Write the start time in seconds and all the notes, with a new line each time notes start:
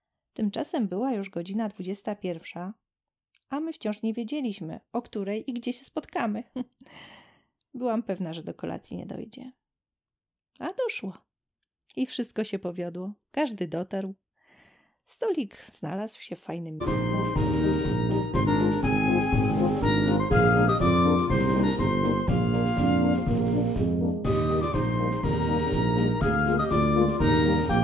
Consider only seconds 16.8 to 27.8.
16.86 A#1 D#4 C5 C6, concert bass drum, snare
17.12 G3 D#4 G4
17.23 snare
17.36 D#2 D#4 A#4 A#5, concert bass drum, snare
17.61 G3 D#4 G4
17.85 A#1, concert bass drum, snare
18.09 G3 D#4 G4, snare
18.34 G#1 F4 C5 C6, concert bass drum, snare
18.46 D4 A#4 A#5
18.58 G#3 C4 F4, snare
18.70 snare
18.82 G#1 C4 G#4 G#5, concert bass drum, snare
19.08 G#3 C4 F4
19.20 snare
19.32 G#1, concert bass drum, snare
19.57 G#3 C4 F4
19.81 G#1 D4 A#4 A#5, concert bass drum, snare
20.06 G#3 C4 F4, snare
20.18 D#4 C5 C6
20.31 A#1 G#4 F5 F6, concert bass drum, snare, crash
20.55 G#3 A#3 D4, snare
20.68 G4 D#5 D#6, snare
20.80 F2 F4 D5 D6, concert bass drum, snare
21.05 G#3 A#3 D4
21.17 snare
21.29 C2 D#4 C5 C6, concert bass drum, snare
21.54 G3 A#3 D#4
21.63 D4 A#4 A#5
21.78 G1 D#4 C5 C6, concert bass drum, snare
22.03 G3 A#3 D#4, snare
22.27 A#1 A#3 F4 F5, concert bass drum, snare
22.53 A#3 D4, snare
22.65 snare
22.77 F2 D4, concert bass drum, snare
23.02 A#3 D4
23.14 C4, snare
23.26 A#1 A#3, concert bass drum, snare
23.51 A#3 D4
23.75 F2 G#3, concert bass drum, snare
24.00 A#3 D4
24.25 D#2 G4 D#5 D#6, concert bass drum, snare, crash
24.49 G3 A#3 D#4, snare
24.61 F4 D5 D6, snare
24.74 A#1 D#4 C5 C6, concert bass drum, snare
24.98 G3 A#3 D#4
25.11 snare
25.23 D#2 D#4 A#4 A#5, concert bass drum, snare
25.47 G3 A#3 D#4
25.72 A#1, concert bass drum, snare
25.97 G3 A#3 D#4, snare
26.21 D2 G#4 F5 F6, concert bass drum, snare
26.46 G#3 A#3 F4, snare
26.58 G4 D#5 D#6, snare
26.70 D2 F4 D5 D6, concert bass drum, snare
26.96 G#3 A#3 F4
27.08 snare
27.19 D#2 D#4 A#4 A#5, concert bass drum, snare
27.45 G3 A#3 G4
27.69 A#1 A#3 G4 G5, concert bass drum, snare